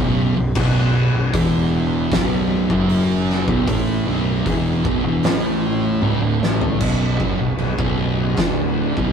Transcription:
0.00 0.33 B0 loud
0.00 0.35 B1 loud
0.00 0.35 B2 loud
0.36 0.54 B0 medium
0.36 0.55 B1 medium
0.55 1.10 B0 loud
0.55 1.13 B1 medium
0.55 1.13 B2 loud
0.55 kick loud
0.55 crash loud
1.13 1.31 B0 medium
1.13 1.33 B1 medium
1.33 2.08 E1 loud
1.33 2.10 E2 loud
1.33 2.10 E3 loud
1.33 kick loud
1.33 open hi-hat medium
2.11 2.66 B0 medium
2.11 2.69 B1 loud
2.11 2.69 B2 loud
2.11 kick loud
2.11 snare loud
2.11 open hi-hat medium
2.70 3.44 F#1 loud
2.70 3.47 F#2 medium
2.70 3.47 F#3 medium
2.70 kick loud
2.89 open hi-hat medium
3.30 snare soft
3.48 3.66 B0 medium
3.48 3.66 B1 medium
3.48 3.67 B2 medium
3.48 kick loud
3.67 4.04 A1 medium
3.67 4.06 A2 medium
3.67 4.06 A3 loud
3.67 kick loud
3.67 open hi-hat medium
4.06 4.42 B0 medium
4.06 4.45 B1 loud
4.06 4.45 B2 loud
4.46 4.82 E1 loud
4.46 4.84 E2 loud
4.46 4.84 E3 loud
4.46 kick loud
4.46 open hi-hat medium
4.85 5.03 B0 medium
4.85 5.04 B1 medium
4.85 5.04 B2 medium
4.85 kick loud
5.04 5.22 E1 loud
5.04 5.24 E2 medium
5.04 5.24 E3 loud
5.23 5.98 A1 medium
5.23 6.02 A2 loud
5.23 6.02 A3 loud
5.23 snare loud
5.23 open hi-hat medium
6.02 6.20 C#1 medium
6.02 6.21 C#2 loud
6.02 6.22 C#3 loud
6.02 high tom medium
6.21 6.39 D1 medium
6.21 6.41 D2 medium
6.21 6.41 D3 loud
6.40 6.77 A1 medium
6.40 6.81 A2 loud
6.40 6.81 A3 medium
6.40 snare medium
6.61 floor tom loud
6.81 7.17 B0 medium
6.81 7.19 B1 medium
6.81 7.19 B2 loud
6.81 kick loud
6.81 crash loud
6.81 crash medium
7.20 7.38 F#1 medium
7.20 7.39 F#2 loud
7.20 7.39 F#3 medium
7.20 kick loud
7.38 7.56 B0 medium
7.38 7.58 B1 medium
7.57 7.76 B0 medium
7.57 7.78 B1 medium
7.57 crash medium
7.78 8.33 B0 medium
7.78 8.37 B1 medium
7.78 8.37 B2 medium
7.78 kick loud
8.37 8.92 D1 medium
8.37 8.96 D2 medium
8.37 8.96 D3 loud
8.37 kick loud
8.37 snare loud
8.37 crash medium
8.97 9.12 B0 medium
8.97 9.12 B1 medium
8.97 9.12 B2 medium
8.97 kick medium

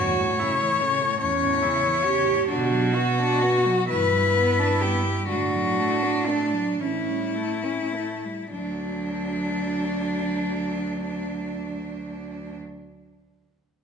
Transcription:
0.00 0.21 E2 loud
0.00 1.02 A2 loud
0.00 0.41 F#4 loud
0.00 1.19 C#5 loud
0.19 0.43 A2 medium
0.39 0.63 C#3 medium
0.39 0.82 E4 loud
0.62 0.84 E3 medium
0.81 1.04 C#3 medium
0.81 1.22 A3 loud
1.02 1.25 A2 medium
1.21 2.27 E2 loud
1.21 1.45 E2 medium
1.21 1.64 C#4 loud
1.21 2.46 C#5 loud
1.44 1.66 A2 loud
1.62 1.88 C#3 loud
1.62 2.05 E4 loud
1.86 2.08 E3 medium
2.04 2.28 C#3 medium
2.04 2.49 G4 loud
2.27 2.48 A2 medium
2.48 3.66 B2 loud
2.48 2.72 D3 medium
2.48 2.96 D4 loud
2.48 3.89 F#4 loud
2.71 2.96 F#3 medium
2.94 3.20 B3 medium
2.94 3.89 F#4 loud
3.19 3.44 D4 loud
3.42 3.68 B3 medium
3.66 3.90 F#3 medium
3.89 5.06 G2 loud
3.89 4.15 E3 medium
3.89 5.27 E4 loud
3.89 4.82 B4 loud
4.13 4.37 G3 medium
4.36 4.61 B3 loud
4.59 4.84 D4 medium
4.81 5.06 B3 medium
4.81 5.28 G4 loud
5.05 5.29 G3 medium
5.29 6.54 A2 loud
5.29 5.55 D3 medium
5.29 6.82 D4 loud
5.29 6.27 F#4 loud
5.54 5.80 F#3 medium
5.79 6.05 A3 medium
6.03 6.30 D4 medium
6.26 6.55 A3 medium
6.26 6.82 D4 loud
6.54 6.79 F#3 medium
6.80 8.25 A2 medium
6.80 7.10 E3 medium
6.80 7.65 C#4 loud
6.80 8.51 E4 loud
7.09 7.37 G3 medium
7.36 7.66 A3 medium
7.64 7.96 C#4 medium
7.95 8.27 A3 medium
8.25 8.53 G3 medium
8.51 12.56 D2 medium
8.51 12.56 F#3 medium
8.51 12.55 D4 loud

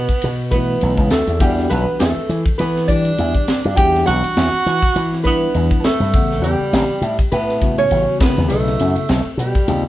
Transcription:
0.00 0.48 B3 medium
0.00 0.50 B4 medium
0.08 muted slap bass stroke soft
0.08 kick medium
0.08 ride medium
0.22 0.74 B2 medium
0.22 ride medium
0.51 1.08 E3 medium
0.51 1.08 A3 medium
0.51 1.09 B3 medium
0.51 1.07 B3 medium
0.51 1.09 E4 medium
0.51 1.12 B4 medium
0.51 kick medium
0.51 hi-hat pedal medium
0.51 ride medium
0.81 0.96 B1 medium
0.81 ride medium
0.97 1.09 C#2 medium
0.97 kick medium
1.10 1.26 D2 medium
1.10 1.39 A3 medium
1.10 1.39 A4 medium
1.10 snare loud
1.10 hi-hat pedal medium
1.10 ride medium
1.27 1.39 E2 medium
1.27 ride medium
1.39 1.66 E2 medium
1.39 2.16 E3 medium
1.39 2.17 G3 medium
1.39 1.68 G3 medium
1.39 2.17 D4 medium
1.39 2.17 F#4 medium
1.39 1.71 G4 medium
1.39 kick loud
1.39 ride medium
1.58 snare soft
1.70 1.85 B1 medium
1.70 1.98 B3 medium
1.70 2.00 B4 loud
1.70 snare soft
1.70 hi-hat pedal medium
1.70 ride medium
1.99 2.15 E2 medium
1.99 2.43 A3 medium
1.99 2.60 A4 medium
1.99 snare loud
1.99 ride medium
2.17 muted slap bass stroke soft
2.29 2.43 E3 medium
2.29 hi-hat pedal medium
2.29 ride medium
2.45 muted slap bass stroke soft
2.45 kick medium
2.45 ride medium
2.58 3.11 E3 medium
2.58 2.87 B3 medium
2.58 2.87 B4 medium
2.58 ride medium
2.76 snare soft
2.87 3.44 E3 medium
2.87 3.45 G3 medium
2.87 3.45 D4 medium
2.87 3.74 D4 medium
2.87 3.45 G4 medium
2.87 3.73 D5 medium
2.87 kick medium
2.87 hi-hat pedal medium
2.87 ride soft
3.05 ride medium
3.18 3.33 E2 medium
3.18 ride medium
3.35 kick medium
3.48 muted slap bass stroke soft
3.48 snare loud
3.48 hi-hat pedal medium
3.48 ride medium
3.64 3.77 G2 medium
3.64 ride medium
3.76 4.03 E2 loud
3.76 4.53 E3 medium
3.76 4.53 G3 medium
3.76 4.54 D4 medium
3.76 4.54 F#4 medium
3.76 4.05 G4 medium
3.76 4.05 G5 medium
3.76 kick loud
3.76 ride medium
3.95 snare soft
4.06 4.21 B1 medium
4.06 5.21 F#4 loud
4.06 5.21 F#5 loud
4.06 snare soft
4.06 hi-hat pedal medium
4.06 ride medium
4.24 ride medium
4.37 4.51 E2 medium
4.37 snare loud
4.37 ride medium
4.53 muted slap bass stroke soft
4.66 4.80 E3 medium
4.66 hi-hat pedal medium
4.66 ride medium
4.82 muted slap bass stroke soft
4.82 kick medium
4.82 ride medium
4.96 5.47 E3 medium
4.96 ride medium
5.13 snare soft
5.24 5.82 E3 medium
5.24 5.82 G3 medium
5.24 5.81 B3 medium
5.24 5.82 D4 medium
5.24 5.83 E4 medium
5.24 5.79 B4 medium
5.24 kick medium
5.24 hi-hat pedal medium
5.24 ride soft
5.54 5.69 E2 medium
5.54 ride medium
5.71 kick medium
5.84 6.40 A3 medium
5.84 6.41 A4 medium
5.84 muted slap bass stroke soft
5.84 snare loud
5.84 hi-hat pedal medium
5.84 ride medium
6.00 6.14 G2 medium
6.00 snare soft
6.00 ride medium
6.13 6.39 A1 medium
6.13 6.90 C#3 medium
6.13 6.91 G3 medium
6.13 6.91 B3 medium
6.13 6.91 F#5 medium
6.13 kick loud
6.13 ride medium
6.31 snare soft
6.42 6.57 E2 medium
6.42 7.28 G3 medium
6.42 7.27 G4 medium
6.42 hi-hat pedal medium
6.42 ride medium
6.59 muted slap bass stroke soft
6.73 6.87 A1 medium
6.73 snare loud
6.73 ride medium
6.89 muted slap bass stroke soft
7.01 7.16 A2 medium
7.01 hi-hat pedal medium
7.01 ride medium
7.19 muted slap bass stroke soft
7.19 kick medium
7.19 ride medium
7.32 7.83 A2 medium
7.32 7.76 B3 medium
7.32 7.74 B4 medium
7.32 ride medium
7.49 snare soft
7.61 8.18 C#3 medium
7.61 8.18 G3 medium
7.61 8.18 B3 medium
7.61 8.19 F#4 medium
7.61 kick medium
7.61 hi-hat pedal medium
7.61 ride soft
7.78 8.18 C#4 medium
7.78 8.21 C#5 loud
7.78 ride medium
7.91 8.05 A1 medium
7.91 ride medium
8.20 9.15 C#3 medium
8.20 9.16 A3 medium
8.20 9.16 B3 medium
8.20 8.48 B3 medium
8.20 9.16 E4 medium
8.20 8.51 B4 medium
8.20 kick loud
8.20 snare loud
8.20 hi-hat pedal medium
8.20 ride medium
8.36 8.50 E2 medium
8.36 snare soft
8.36 ride medium
8.48 8.76 B1 medium
8.48 9.35 A3 medium
8.48 9.34 A4 medium
8.48 ride medium
8.66 snare soft
8.79 8.94 F#2 medium
8.79 snare soft
8.79 hi-hat pedal medium
8.79 ride medium
8.96 muted slap bass stroke soft
8.96 ride medium
9.09 9.23 B1 medium
9.09 snare loud
9.09 ride medium
9.37 9.52 B2 medium
9.37 9.88 G3 medium
9.37 9.88 G4 medium
9.37 hi-hat pedal medium
9.37 ride soft
9.55 kick medium
9.55 ride medium
9.68 9.88 D#2 medium
9.68 9.88 C#3 medium
9.68 9.88 G3 medium
9.68 9.88 C4 medium
9.68 9.88 F4 medium
9.68 ride medium

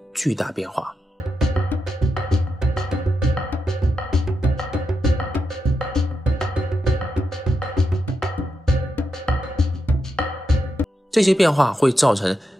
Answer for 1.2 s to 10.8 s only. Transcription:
1.26 djembe slap soft
1.26 djembe tone medium
1.26 high conga soft
1.41 bombo low medium
1.41 cowbell medium
1.41 djembe slap medium
1.41 low conga medium
1.41 djembe bass medium
1.41 shekere medium
1.56 bombo rim medium
1.56 high conga medium
1.56 djembe bass medium
1.72 djembe slap medium
1.72 djembe tone medium
1.72 high conga soft
1.86 cowbell soft
1.86 djembe slap soft
1.86 djembe slap medium
1.86 shekere soft
2.01 bombo low medium
2.01 djembe tone medium
2.01 high conga medium
2.01 low conga medium
2.01 shekere soft
2.17 bombo rim medium
2.17 cowbell soft
2.17 djembe slap medium
2.31 bombo rim soft
2.31 djembe tone medium
2.31 djembe bass medium
2.31 shekere medium
2.47 bombo rim soft
2.47 high conga medium
2.62 bombo low loud
2.62 cowbell soft
2.62 djembe slap medium
2.62 low conga medium
2.76 bombo rim medium
2.76 djembe tone medium
2.76 shekere soft
2.91 cowbell medium
2.91 djembe slap medium
2.91 djembe tone medium
2.91 high conga medium
3.06 djembe bass medium
3.22 bombo low loud
3.22 cowbell medium
3.22 low conga medium
3.22 djembe bass medium
3.22 shekere medium
3.37 bombo rim medium
3.37 high conga medium
3.52 djembe slap medium
3.52 djembe tone medium
3.67 cowbell soft
3.67 djembe slap soft
3.67 djembe tone loud
3.67 shekere soft
3.82 bombo low medium
3.82 djembe tone medium
3.82 low conga medium
3.82 shekere soft
3.98 bombo rim medium
4.13 bombo rim soft
4.13 djembe slap medium
4.13 djembe tone medium
4.13 djembe bass medium
4.13 shekere medium
4.27 bombo rim soft
4.27 djembe tone loud
4.27 high conga medium
4.43 bombo low loud
4.43 cowbell soft
4.43 djembe slap medium
4.43 djembe tone medium
4.43 low conga medium
4.58 bombo rim medium
4.58 shekere soft
4.73 cowbell soft
4.73 djembe slap medium
4.73 high conga medium
4.73 djembe tone medium
4.89 djembe tone loud
5.04 bombo low loud
5.04 cowbell medium
5.04 djembe tone medium
5.04 djembe bass medium
5.04 low conga medium
5.04 shekere medium
5.20 bombo rim medium
5.20 high conga medium
5.35 djembe slap medium
5.35 djembe tone medium
5.35 high conga soft
5.50 cowbell soft
5.50 djembe slap soft
5.50 shekere soft
5.65 bombo low medium
5.65 high conga medium
5.65 low conga medium
5.65 shekere soft
5.81 bombo rim medium
5.81 cowbell soft
5.95 bombo rim soft
5.95 djembe tone medium
5.95 djembe bass medium
5.95 shekere medium
6.11 bombo rim soft
6.11 high conga medium
6.26 bombo low medium
6.26 cowbell soft
6.26 djembe slap medium
6.26 low conga medium
6.41 bombo rim medium
6.41 djembe slap loud
6.41 shekere soft
6.56 cowbell medium
6.56 high conga medium
6.56 djembe tone medium
6.72 djembe tone medium
6.86 bombo rim soft
6.86 bombo low medium
6.86 cowbell medium
6.86 djembe slap soft
6.86 djembe tone loud
6.86 low conga medium
6.86 djembe bass medium
6.86 shekere medium
7.01 bombo rim medium
7.01 high conga medium
7.16 bombo rim soft
7.16 djembe slap medium
7.16 djembe tone loud
7.16 djembe tone medium
7.32 bombo rim soft
7.32 cowbell soft
7.32 shekere soft
7.46 bombo rim soft
7.46 bombo low medium
7.46 djembe tone loud
7.46 high conga medium
7.46 low conga medium
7.46 shekere soft
7.62 bombo rim medium
7.62 cowbell soft
7.77 bombo rim soft
7.77 djembe tone loud
7.77 djembe tone medium
7.77 djembe bass medium
7.77 shekere medium
7.92 bombo rim soft
7.92 djembe tone loud
7.92 high conga medium
7.92 shekere soft
8.08 djembe slap medium
8.08 low conga medium
8.08 shekere soft
8.22 bombo rim medium
8.22 djembe slap loud
8.22 shekere soft
8.38 bombo rim soft
8.38 djembe tone medium
8.38 high conga medium
8.53 djembe slap soft
8.68 bombo low medium
8.68 cowbell medium
8.68 djembe slap soft
8.68 djembe bass medium
8.68 low conga medium
8.68 shekere medium
8.83 high conga medium
8.98 bombo rim soft
8.98 djembe slap medium
8.98 djembe tone medium
8.98 high conga soft
9.13 bombo rim soft
9.13 cowbell soft
9.13 shekere soft
9.28 bombo rim medium
9.28 bombo low medium
9.28 high conga medium
9.28 low conga medium
9.43 cowbell soft
9.43 djembe slap soft
9.59 bombo rim soft
9.59 djembe slap soft
9.59 djembe tone medium
9.59 djembe bass medium
9.59 shekere medium
9.74 djembe slap soft
9.74 high conga medium
9.74 shekere soft
9.88 bombo low loud
9.88 djembe slap medium
9.88 low conga medium
10.04 shekere soft
10.19 bombo rim loud
10.19 cowbell soft
10.19 high conga medium
10.19 djembe tone medium
10.49 bombo low medium
10.49 cowbell medium
10.49 djembe slap soft
10.49 low conga medium
10.49 djembe bass medium
10.49 shekere medium
10.64 high conga medium
10.79 bombo rim soft
10.79 djembe slap medium
10.79 djembe tone medium

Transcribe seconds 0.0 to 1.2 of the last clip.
巨大变化，